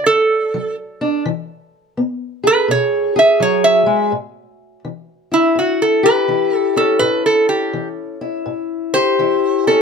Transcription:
Already playing: D3
0.06 A4
0.54 F#3
1.01 D4
1.25 E3
1.97 B3
2.44 G#4 B4
2.68 B2 C#5
3.16 G#4 E5
3.40 F#3 C#5
3.64 E5
3.86 G#3
4.12 A2
4.85 E3
5.32 E4
5.55 A2 F#4
5.82 A4
6.03 G4 B4
6.28 E3 E4
6.55 A4
6.76 C#4 A4
6.99 A2 B4
7.26 A4
7.49 G4
7.73 E3
8.21 E4
8.46 A2
8.94 G4 C5
9.19 E3 E4
9.67 C#4 A4

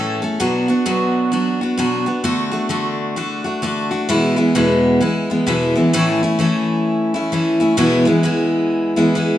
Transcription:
Already playing: A2 E3 A3 C#4 A4
0.22 A3 C#4 A4
0.40 B2 F#3 B3 D4 F#4
0.68 B3 D4 F#4
0.86 B2 F#3 B3 D4 F#4
1.32 F#3 B3 D4 F#4
1.61 B3 D4 F#4
1.78 B2 F#3 B3 D4 F#4
2.06 B3 D4 F#4
2.24 D3 A3 D4 F#4
2.51 A3 D4 F#4
2.69 D3 A3 D4 F#4
3.16 D3 A3 D4 F#4
3.44 A3 D4 F#4
3.62 D3 A3 D4 F#4
3.91 A3 D4 F#4
4.09 E2 B2 E3 G#3 B3 E4
4.36 E3 G#3 B3 E4
4.55 E2 B2 E3 G#3 B3 E4
5.00 E3 G#3 B3 E4
5.30 E3 G#3 B3 E4
5.46 E2 B2 E3 G#3 B3 E4
5.75 E3 G#3 B3 E4
5.93 A2 E3 A3 C#4 E4
6.23 A3 C#4 E4
6.39 E3 A3 C#4 E4
7.14 A3 C#4 E4
7.32 E3 A3 C#4 E4
7.60 A3 C#4 E4
7.77 E2 B2 E3 G#3 B3 E4
8.05 E3 G#3 B3 E4
8.23 E3 G#3 B3 E4
8.96 E3 G#3 B3 E4
9.15 E3 G#3 B3 E4

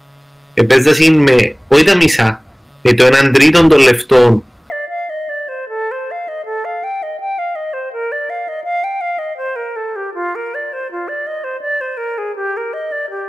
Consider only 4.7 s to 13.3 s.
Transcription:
4.72 D5
4.89 F5
5.10 D#5
5.29 D5
5.49 C5
5.69 A4
5.92 C5
6.11 F5
6.28 D#5
6.45 A4
6.65 F5
6.84 G5
7.03 D#5
7.20 G5
7.38 F5
7.56 D#5
7.73 C5
7.93 A#4
8.12 D5
8.30 F5
8.48 D#5
8.64 F5
8.84 G5
9.01 F5
9.19 D#5
9.37 C5
9.56 A#4
9.76 A4
9.96 G4
10.14 F4
10.35 A#4
10.55 D5
10.73 C5
10.91 F4
11.08 D5
11.27 D#5
11.44 C5
11.61 D5
11.81 C5
11.97 A#4
12.18 G#4
12.36 G4
12.57 A#4
12.73 D#5
12.92 D5
13.10 G4

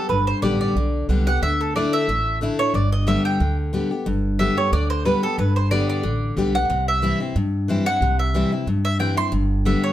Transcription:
0.09 G1 G2 B4
0.27 C5
0.42 A1 D3 G3 B3 G4 D5
0.61 D5
0.76 B1 D3
1.09 C2 D3 G3 B3 G4
1.27 B3 G4 F#5
1.42 D2 D3 E5
1.61 A4
1.76 D3 A3 D4 E4 D5
1.93 E5
2.08 A1 A2
2.41 D3 A3 D4 E4
2.59 D4 E4 C#5
2.74 G1 G2 D5
2.92 D#5
3.07 D3 G3 B3 G4 E5
3.25 G5
3.40 D2 D3
3.73 D3 G3 B3 G4
3.91 B3 G4
4.06 G1 G2
4.39 D3 G3 B3 G4 E5
4.57 B3 G4 C#5
4.72 D2 D3 D5
4.90 C5
5.05 D3 G3 B3 G4 B4
5.23 B3 G4 A4
5.38 G1 G2 B4
5.56 C5
5.71 D3 G3 B3 G4 D5
5.90 D5
6.03 A1 D3
6.36 B1 D3 G3 B3 G4
6.54 B3 G4 F#5
6.70 C2 C3
6.88 E5
7.02 E3 G3 C4 E4
7.20 C4 E4
7.35 G2
7.68 E3 G3 C4 E4
7.86 E4 F#5
8.01 C2 C3
8.19 E5
8.34 E3 G3 C4 E4
8.52 C4 E4
8.67 G2
8.85 E5
8.99 E3 G3 C4 E4 G5
9.17 C4 E4 C6
9.32 G1 G2
9.65 D3 G3 B3 G4 E5
9.84 C#5

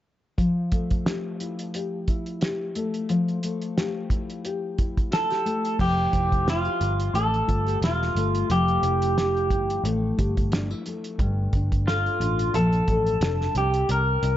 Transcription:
0.38 F3, kick, closed hi-hat
0.72 A3, kick, closed hi-hat
0.91 kick, closed hi-hat
1.06 G4, snare, closed hi-hat
1.40 E4, closed hi-hat
1.59 closed hi-hat
1.74 G4, closed hi-hat
2.08 E4, kick, closed hi-hat
2.26 closed hi-hat
2.41 G4, snare, closed hi-hat
2.75 A3, closed hi-hat
2.94 closed hi-hat
3.09 F3, closed hi-hat
3.28 closed hi-hat
3.43 A3, closed hi-hat
3.62 closed hi-hat
3.77 G4, snare, closed hi-hat
4.10 E4, kick, closed hi-hat
4.30 closed hi-hat
4.45 G4, closed hi-hat
4.78 E4, kick, closed hi-hat
4.97 kick, closed hi-hat
5.11 F4 A4, snare, closed hi-hat
5.30 G4, snare, closed hi-hat
5.45 A3, closed hi-hat
5.65 closed hi-hat
5.79 F1 F3 G4, kick, crash
6.13 F1 E4, kick, closed hi-hat
6.32 kick, closed hi-hat
6.47 F4, snare, closed hi-hat
6.65 G4
6.81 G1, closed hi-hat
7.00 closed hi-hat
7.14 A1 A3 A4, closed hi-hat
7.34 closed hi-hat
7.47 G1 F4, kick, closed hi-hat
7.66 G4, closed hi-hat
7.82 E1 F4, snare, closed hi-hat
8.02 snare
8.15 G1 A3, closed hi-hat
8.35 closed hi-hat
8.50 F1 F3 G4, closed hi-hat
8.68 closed hi-hat
8.83 F1 E4, closed hi-hat
9.02 closed hi-hat
9.17 G4, snare, closed hi-hat
9.37 closed hi-hat
9.50 G1 E4, kick, closed hi-hat
9.70 closed hi-hat
9.84 A1 A3, closed hi-hat
10.17 G1 G4, kick, closed hi-hat
10.37 kick, closed hi-hat
10.52 D4, snare, closed hi-hat
10.70 E4
10.86 A3, closed hi-hat
11.04 closed hi-hat
11.19 G1 G2, kick, closed hi-hat
11.53 G1 D4, kick, closed hi-hat
11.72 kick, closed hi-hat
11.87 F4 A4, snare, closed hi-hat
12.06 closed hi-hat
12.20 A1 D4, closed hi-hat
12.39 closed hi-hat
12.54 A#1 F3 A4, closed hi-hat
12.73 closed hi-hat
12.88 A1 A4, kick, closed hi-hat
13.06 closed hi-hat
13.21 F1 D4, snare, closed hi-hat
13.41 snare
13.55 C2 C3 G4, closed hi-hat
13.74 closed hi-hat
13.89 C2 C3 A#4, closed hi-hat
14.23 C2 E4, closed hi-hat

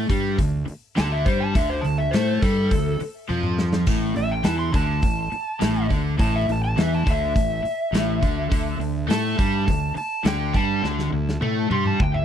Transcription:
0.09 G2 G3, kick, open hi-hat
0.37 D2 D3, kick, open hi-hat
0.66 muted overdriven electric guitar stroke, muted fingered electric bass stroke, open hi-hat
0.96 D2 D3 A5, snare, open hi-hat
1.12 E5
1.25 G2 G3 C5, kick, open hi-hat
1.40 A5
1.55 D2 D3 E5, kick, open hi-hat
1.70 C5
1.81 D2 D3 A5, open hi-hat
1.98 E5
2.11 A2 A3 C5, snare, open hi-hat
2.42 G2 G3 A4, kick, open hi-hat
2.71 D2 D3, kick, open hi-hat
3.00 muted fingered electric bass stroke, muted overdriven electric guitar stroke, open hi-hat
3.29 F2 F3, high tom
3.43 mid tom
3.59 snare
3.73 snare
3.87 A1 A2, kick, open hi-hat, splash
4.16 A1 A2 E5, open hi-hat
4.31 G5
4.43 E2 E3 A5, snare, open hi-hat
4.59 C6
4.72 D2 D3 A5, kick, open hi-hat
5.02 A1 A2, kick, open hi-hat
5.32 muted overdriven electric guitar stroke, muted fingered electric bass stroke, open hi-hat
5.60 A1 A2, snare, open hi-hat
5.89 D2 D3, kick, open hi-hat
6.18 A1 A2 A5, kick, open hi-hat
6.36 E5
6.48 A1 A2 A5, open hi-hat
6.65 A5
6.77 E2 E3 E5, snare, open hi-hat
6.94 A5
7.05 D2 D3, kick, open hi-hat
7.10 E5
7.35 A1 A2, kick, open hi-hat
7.63 muted overdriven electric guitar stroke, muted fingered electric bass stroke, open hi-hat
7.93 A1 A2, snare, open hi-hat
8.22 D2 D3, kick, open hi-hat
8.50 D2 D3, kick, open hi-hat
8.79 D2 D3, open hi-hat
9.08 A2 A3 A5, snare, open hi-hat
9.38 G2 G3, kick, open hi-hat
9.65 D2 D3, kick, open hi-hat
9.95 A5, muted overdriven electric guitar stroke, muted fingered electric bass stroke, open hi-hat
10.24 D2 D3 G5, snare, open hi-hat
10.54 G2 G3 A5, kick, open hi-hat
10.82 D2 D3, snare
10.99 snare
11.13 D2 D3
11.29 snare
11.41 A2 A3, high tom
11.71 G2 G3 C6, high tom
11.85 A5, mid tom
12.00 D2 D3 G5, kick
12.14 E5, mid tom

